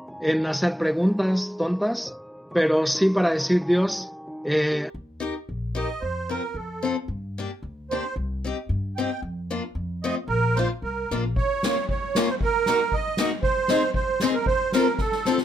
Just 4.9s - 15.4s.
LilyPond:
<<
  \new Staff \with { instrumentName = "Accordion" } { \time 2/4 \key bes \major \tempo 4 = 113 r4. ees''8 | c''8 bes'8 a'8. r16 | r4. c''8 | r4. g''8 |
r4. ees''8 | bes'8 c''8 bes'8. r16 | \key bes \minor des''4 des''8. c''16 | bes'4 ees''8. r16 |
c''4 c''8. bes'16 | c''8 bes'8 a'8. r16 | }
  \new Staff \with { instrumentName = "Steel-string acoustic guitar" } { \time 2/4 \key bes \major r8 <ees' g' bes'>8 r8 <ees' g' bes'>8 | r8 <c' f' bes'>8 r8 <c' f' a'>8 | r8 <bes d' g'>8 r8 <bes d' g'>8 | r8 <c' ees' g'>8 r8 <c' ees' g'>8 |
r8 <bes d' f'>8 r8 <a c' f'>8 | r8 <bes d' f'>8 r8 <bes d' f'>8 | \key bes \minor r8 <bes des' f'>8 r8 <bes des' f'>8 | r8 <bes ees' ges'>8 r8 <bes ees' ges'>8 |
r8 <c' ees' aes'>8 r8 <c' ees' aes'>8 | r8 <c' f' a'>8 r8 <c' f' a'>8 | }
  \new Staff \with { instrumentName = "Upright bass" } { \clef bass \time 2/4 \key bes \major ees,4 bes,,4 | f,4 f,4 | g,4 d,4 | c,4 g,4 |
f,4 f,4 | bes,,4 c,8 bes,,8 | \key bes \minor r2 | r2 |
r2 | r2 | }
  \new DrumStaff \with { instrumentName = "Drums" } \drummode { \time 2/4 r4 r4 | r4 r4 | r4 r4 | r4 r4 |
r4 r4 | r4 r4 | bd8 <hhp sn>8 bd8 <hhp sn>8 | bd8 <hhp sn>8 bd8 <hhp sn>8 |
bd8 <hhp sn>8 bd8 <hhp sn>8 | bd8 <hhp sn>8 <bd sn>16 sn16 <hhp sn>16 sn16 | }
>>